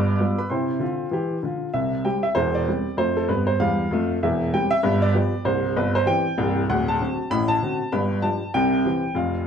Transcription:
upright piano
Already playing: G1 G2 D5 B5 D6
0.20 G3 B3 F4
0.39 B4 B5
0.50 C3 E4 C5 G5 C6
0.80 D3 F4
1.11 E3 G4
1.43 D3 F4
1.74 C2 C3 E5
2.05 G3 C4 G4 G5
2.23 E5
2.35 E1 E2 C5
2.55 D5
2.68 G3 C4 G4
2.97 F2 A3 C5
3.17 A4
3.28 G2 B3 B4
3.47 C5
3.60 E2 G3 F5
3.91 F2 A3
4.23 E1 E2 E5
4.53 G3 C4 G4 G5
4.71 E5
4.83 G1 G2
5.02 D5
5.14 F3 B3 G4
5.45 C1 C2 C5
5.76 G1 B4
5.95 C5
6.06 E3 C4 G4 G5
6.38 C1 C2
6.69 D1 D2 F#5
6.88 A5
7.01 D3 C4 F#4
7.30 A1 A2 B5
7.48 A5
7.63 D3 C4 F#4
7.92 G1 G2 B5
8.22 F3 D4 G4 A5
8.54 C2 C3 G5
8.85 E3 C4 G4
9.15 F1 F2 F5

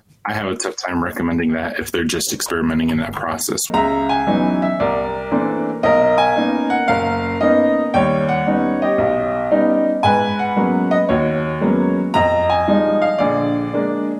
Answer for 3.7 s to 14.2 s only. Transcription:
upright piano
3.74 C#2 C#3 E5 A#5
4.09 G#5
4.27 E3 F#3 B3 C#4 D#4
4.62 E5
4.80 C2 A#4 D5
5.31 E3 A3 A#3 C4 D4
5.83 B1 A#4 D#5
6.18 G#5
6.36 A#3 B3 C#4 D#4
6.70 F#5
6.88 F#1 A#4 F5
7.41 A#3 B3 C#4 D#4 D#5
7.94 D#2 G3 C#5 G5
8.29 F#5
8.46 G3 B3 C#4 D#4
8.82 G4 D#5
8.98 B1
9.51 G3 B3 C#4 D#4
10.03 G#2 B4 G#5
10.39 F#5
10.56 F#3 G#3 A#3 B3 C#4
10.91 D#5
11.09 D#2 F#4 C#5
11.61 F#3 G#3 A#3 B3 C#4
12.14 F2 D#5 A#5
12.50 G#5
12.68 F3 G3 G#3 D#4
13.02 F5
13.18 A#1 D3 G#4 D5
13.74 G#3 A#3 D4

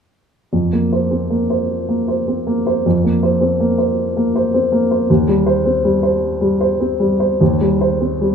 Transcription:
upright piano
0.53 F2
0.73 A#3
0.93 C5
1.11 C4
1.30 A#3
1.50 C5
1.89 A#3
2.08 C5
2.28 C4
2.47 A#3
2.67 C5
2.86 F2
3.04 A#3
3.23 C5
3.41 C4
3.60 A#3
3.78 C5
4.17 A#3
4.36 C5
4.54 C4
4.72 A#3
4.91 C5
5.10 D#2
5.28 G3
5.46 C5
5.66 C4
5.84 G3
6.03 C5
6.41 G3
6.61 C5
6.80 C4
7.00 G3
7.20 C5
7.41 D#2
7.61 G3
7.81 C5
8.01 C4
8.21 G3

